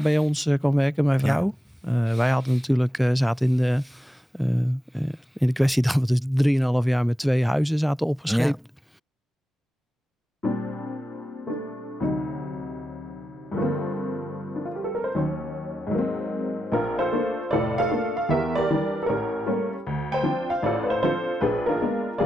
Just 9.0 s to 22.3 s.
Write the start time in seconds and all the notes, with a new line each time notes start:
10.43 A#2 G3 C4 D4
11.47 A3 D4
12.00 D2 C3 F#3 D#4
13.52 G2 D3
13.56 F3 A3 A#3
13.62 C4
14.56 D4
14.65 F4
14.75 G4
14.84 A4
14.95 A#4
15.04 C5
15.14 D#2 D#3 F#3 C#4
15.87 G#2
15.91 F#3 A#3
15.98 C4
16.72 A#1 D4 F4 A#4
16.99 F4 A4 C5
17.12 A3 A#3 D4
17.51 F1 A2 F4 A4 D5
17.78 A4 D5 F5
17.91 A3 A#3 D4
18.17 F5
18.29 E2 G4 A#4 E5
18.55 G4 A#4 D5
18.70 E3 G3 D4
19.03 A4 A#4
19.09 A1 C#4 G4
19.46 G3 A3 A#3 C#4
19.87 D2
20.12 C5 G5
20.23 F3 C4 D4
20.50 F5
20.62 A1 F4 A4 D5
20.83 B4
20.90 C5
21.03 F3 C4 D4 F4 A4 C5
21.41 A#1 D4 G#4 B4
21.66 D4 F4 A#4
21.81 G#3 A#3 B3 D4
22.18 F1 F2 F4 G#4 D5